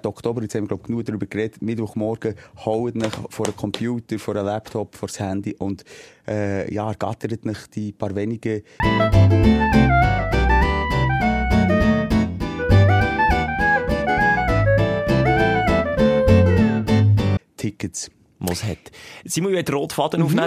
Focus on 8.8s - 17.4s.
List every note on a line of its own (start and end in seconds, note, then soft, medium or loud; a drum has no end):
8.82 9.12 A2 medium
8.82 9.02 E3 medium
8.82 9.03 G3 medium
8.82 9.03 C4 medium
8.82 9.03 E4 medium
8.82 9.03 A4 medium
8.82 8.99 B5 loud
9.00 9.07 E5 loud
9.12 9.41 G2 medium
9.12 9.23 E3 medium
9.12 9.24 G3 medium
9.12 9.24 C4 medium
9.12 9.24 E4 medium
9.12 9.24 A4 medium
9.30 9.43 C4 medium
9.30 9.42 E4 medium
9.30 9.42 A4 medium
9.42 9.71 D2 medium
9.42 9.62 D3 medium
9.42 9.62 A3 medium
9.42 9.63 C4 medium
9.42 9.63 F#4 medium
9.42 9.63 A4 medium
9.60 9.74 A5 loud
9.72 10.01 C2 medium
9.72 9.83 D3 medium
9.72 9.83 A3 loud
9.72 9.83 C4 medium
9.72 9.84 F#4 medium
9.72 9.84 A4 loud
9.72 9.91 G5 loud
9.90 10.03 F5 loud
10.02 10.31 G1 medium
10.02 10.22 D3 medium
10.02 10.21 F#3 medium
10.02 10.22 B3 medium
10.02 10.22 D4 medium
10.02 10.22 G4 medium
10.02 10.21 F#5 medium
10.19 10.34 E5 medium
10.31 10.60 B1 medium
10.31 10.43 D3 medium
10.31 10.43 F#3 medium
10.31 10.43 B3 medium
10.31 10.43 D4 medium
10.31 10.43 G4 medium
10.31 10.49 G5 medium
10.49 10.61 B3 soft
10.49 10.61 D4 soft
10.49 10.61 G4 medium
10.49 10.64 A5 loud
10.61 10.89 D2 medium
10.61 10.81 D3 medium
10.61 10.81 F#3 medium
10.61 10.81 B3 medium
10.61 10.81 D4 medium
10.61 10.82 G4 medium
10.61 11.09 B5 medium
10.90 11.19 C2 medium
10.90 11.02 D3 medium
10.90 11.02 F#3 medium
10.90 11.02 B3 medium
10.90 11.02 D4 medium
10.90 11.02 G4 loud
11.09 11.23 G5 loud
11.20 11.49 B1 medium
11.20 11.40 B2 medium
11.20 11.41 F#3 medium
11.20 11.41 A3 medium
11.20 11.41 D#4 medium
11.20 11.41 F#4 medium
11.20 11.69 F#5 medium
11.50 11.79 F#2 medium
11.50 11.61 B2 medium
11.50 11.62 F#3 medium
11.50 11.62 A3 medium
11.50 11.62 D#4 medium
11.50 11.62 F#4 medium
11.68 11.81 A3 soft
11.68 11.80 D#4 medium
11.68 11.80 F#4 medium
11.68 12.08 D#5 loud
11.80 12.09 D#2 medium
11.80 12.00 B2 medium
11.80 12.00 F#3 medium
11.80 12.01 A3 medium
11.80 12.01 D#4 medium
11.80 12.01 F#4 medium
12.10 12.39 F2 medium
12.10 12.21 B2 medium
12.10 12.21 F#3 medium
12.10 12.21 A3 medium
12.10 12.22 D#4 medium
12.10 12.22 F#4 loud
12.40 12.69 E2 medium
12.40 12.60 E3 medium
12.40 12.60 B3 medium
12.40 12.60 D4 medium
12.40 12.61 G4 medium
12.59 12.73 B4 medium
12.69 12.98 G2 medium
12.69 12.81 E3 medium
12.69 12.81 B3 medium
12.69 12.82 D4 medium
12.69 12.82 G4 medium
12.69 12.91 D5 medium
12.89 13.00 B3 soft
12.89 13.00 D4 medium
12.89 13.00 G4 medium
12.89 13.02 F#5 loud
12.99 13.28 D2 medium
12.99 13.20 E3 medium
12.99 13.20 B3 medium
12.99 13.20 D4 medium
12.99 13.20 G4 medium
12.99 13.18 G5 medium
13.19 13.32 A5 loud
13.29 13.58 D#2 medium
13.29 13.41 E3 medium
13.29 13.41 B3 medium
13.29 13.41 D4 medium
13.29 13.41 G4 medium
13.29 13.47 F#5 loud
13.48 13.62 G5 loud
13.59 13.87 E2 medium
13.59 13.79 E3 medium
13.59 13.79 B3 medium
13.59 13.80 D4 medium
13.59 13.80 G#4 medium
13.59 13.79 G#5 loud
13.78 13.90 B4 medium
13.88 14.16 D2 medium
13.88 14.00 E3 medium
13.88 14.00 B3 medium
13.88 14.01 D4 medium
13.88 14.01 G#4 medium
13.88 14.06 D5 medium
14.07 14.19 B3 soft
14.07 14.19 D4 soft
14.07 14.19 G#4 medium
14.07 14.20 F#5 loud
14.17 14.47 B1 medium
14.17 14.39 E3 medium
14.17 14.39 B3 medium
14.17 14.36 G#5 loud
14.21 14.40 D4 medium
14.21 14.40 G#4 medium
14.37 14.50 F#5 loud
14.48 14.77 G#1 medium
14.48 14.59 E3 medium
14.48 14.60 B3 medium
14.48 14.59 D4 medium
14.48 14.60 G#4 medium
14.48 14.65 E5 medium
14.66 14.79 C#5 medium
14.77 14.94 A1 medium
14.77 14.98 E3 medium
14.77 14.98 G3 medium
14.77 14.98 C4 medium
14.77 14.98 E4 medium
14.77 14.98 A4 medium
14.77 15.27 D5 medium
14.95 muted upright bass stroke soft
15.07 15.36 C2 medium
15.07 15.19 E3 medium
15.07 15.19 G3 medium
15.07 15.19 C4 medium
15.07 15.20 E4 medium
15.07 15.20 A4 loud
15.25 15.38 C4 soft
15.25 15.38 E4 medium
15.25 15.37 A4 medium
15.25 15.39 F#5 loud
15.36 15.66 A1 medium
15.36 15.58 E3 medium
15.36 15.58 G3 medium
15.36 15.58 C4 medium
15.36 15.58 E4 medium
15.36 15.59 A4 medium
15.36 15.57 G5 medium
15.55 15.69 F#5 loud
15.67 15.96 E2 medium
15.67 15.78 E3 medium
15.67 15.78 G3 medium
15.67 15.79 C4 medium
15.67 15.79 E4 medium
15.67 15.79 A4 medium
15.67 15.85 E5 medium
15.85 15.97 D5 medium
15.97 16.26 D2 medium
15.97 16.17 D3 medium
15.97 16.18 A3 medium
15.97 16.18 C4 medium
15.97 16.18 F#4 medium
15.97 16.18 A4 medium
15.97 16.83 C5 medium
16.27 16.56 F#2 medium
16.27 16.38 D3 medium
16.27 16.38 A3 medium
16.27 16.39 C4 medium
16.27 16.39 F#4 medium
16.27 16.39 A4 medium
16.46 16.56 C4 soft
16.46 16.56 F#4 medium
16.46 16.56 A4 medium
16.56 16.86 A2 medium
16.56 16.76 D3 medium
16.56 16.77 A3 medium
16.56 16.77 C4 medium
16.56 16.77 F#4 medium
16.56 16.77 A4 medium
16.87 17.16 G#2 medium
16.87 16.98 D3 medium
16.87 16.98 A3 medium
16.87 16.98 C4 medium
16.87 16.99 F#4 medium
16.87 16.98 A4 loud
17.17 17.37 G2 medium
17.17 17.37 D3 medium
17.17 17.37 F#3 medium
17.17 17.37 B3 medium
17.17 17.37 D4 medium
17.17 17.37 G4 medium